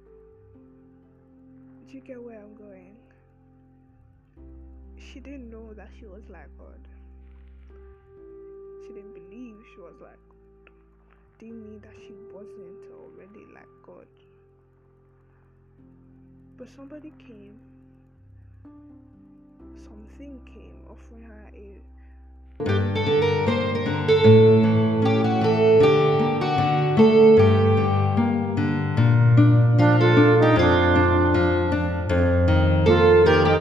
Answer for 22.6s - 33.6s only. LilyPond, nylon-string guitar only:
\new Staff \with { instrumentName = "Nylon-string guitar" } { \clef bass \time 2/4 \key g \minor \tempo 4 = 77 g,8 d8 bes8 d8 | a,8 e8 cis'8 e8 | d8 bes8 d8 a8 | g,8 d8 bes8 d8 |
\key bes \major bes,8 d'8 f8 d'8 | f,8 d'8 f8 d'8 | f,8 ees8 bes8 ees8 | }